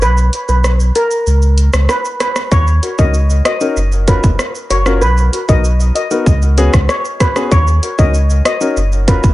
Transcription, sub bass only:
0.02 B1
0.49 B1
1.27 C#2
1.73 C#2
2.52 D#2
2.99 C#2
3.76 F#1
4.24 F#1
4.70 F#1
5.01 B1
5.49 B1
6.26 C#2
6.74 C#2
7.52 D#2
7.99 C#2
8.77 F#1
9.24 F#1

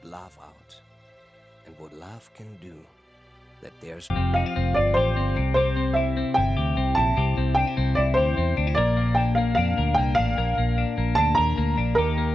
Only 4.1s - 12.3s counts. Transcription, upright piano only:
Already playing: G5
4.34 F5
4.74 D5
4.94 C5
5.54 C5
5.94 E5
6.34 G5
6.95 A5
7.55 G5
7.95 D5
8.14 C5
8.75 D5
9.15 G5
9.35 F5
9.55 F5
9.95 G5
10.15 F5
11.15 A5
11.35 A#5
11.95 A#4

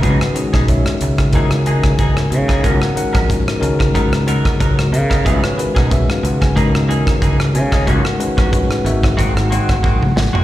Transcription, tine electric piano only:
0.00 D#3 G#3 C#4 F#4 B4
0.33 D#3 G#3 C#4 F#4 G#4
0.67 D#3 G#3 C#4 F#4 C#5 E5
1.31 D#3 G#3 C#4 F#4 A#4
1.67 G#5
2.62 D#3 G#3 C#4 F#4 A#4 F#5
2.95 D#3 G#3 C#4 F#4 A#4 F#5
3.28 D#3 G#3 C#4 F#4 A#4
3.59 D#3 G#3 C#4 F#4 A#4
4.79 F#4
4.93 A#4
5.10 D#5
5.23 D#3 G#3 C#4 F#4 B4 E5
5.44 C#5
5.57 D#3 G#3 C#4 F#4 A#4 B4
5.78 D#5
5.90 D#3 G#3 C#4 F#4 B4 E5
6.11 F5
6.26 F#5
6.42 G#5
6.55 D#3 G#3 C#4 F#4 A#4 A#5
6.75 D#5
7.56 G#5
7.86 D#3 G#3 C#4 F#4 A#4 F#5
8.19 D#3 G#3 C#4 F#4 B4
8.51 D#3 G#3 C#4 F#4 B4
8.84 D#3 G#3 A#3 C4 F#4 E5
9.20 F#5
9.52 F#5

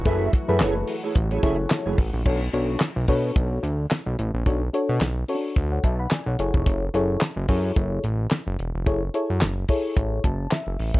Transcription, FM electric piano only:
0.05 E4 G#4 A4 B4
0.48 E4 G#4 A4 B4
1.43 E4 G#4 A4 C#5
2.25 D4 F#4 A4 C#5
2.53 D4 F#4 A4 C#5
3.08 D4 F#4 A4 C#5
4.46 D4 F#4 A4 C#5
4.73 D4 F#4 A4 C#5
5.28 C#4 F#4 A4 C#5
5.35 D4
5.72 C#5 F#5
5.84 E5 A5
5.99 F#5 B5
6.12 D5 G#5
6.27 C#5 F#5
6.39 E4 G#4 A4 C#5
6.94 E4 G#4 A4 C#5
7.49 E4 G#4 A4 C#5
8.86 E4 G#4 A4 C#5
9.14 E4 G#4 A4 C#5
9.69 E4 G#4 A4 C#5
10.25 A5
10.52 E5

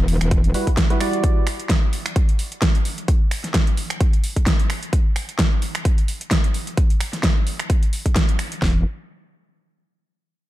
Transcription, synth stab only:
0.54 G3 E4 F#4 B4
0.90 G3 E4 F#4 B4
1.01 G3 E4 F#4 D5

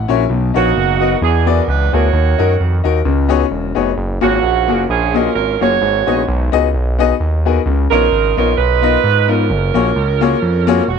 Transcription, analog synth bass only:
0.09 A#1
0.30 B1
0.56 A#1
0.77 F#1
1.21 E2
1.68 C#2
1.93 D2
2.13 D#2
2.40 F#2
2.60 F2
2.85 D#2
3.05 C#2
3.51 E1
3.77 F1
3.97 F#1
4.23 G#1
4.43 A#1
4.69 F#1
4.89 A#1
5.35 G#1
5.61 F#1
5.81 G#1
6.07 A#1
6.28 B1
6.53 C#2
6.74 B1
7.20 D#2
7.66 C#2
7.91 A#1
8.12 G#1
8.37 A#1
8.58 B1
9.04 G#2
9.50 F#1
9.75 A#1
9.96 C#2
10.42 F2
10.88 E1

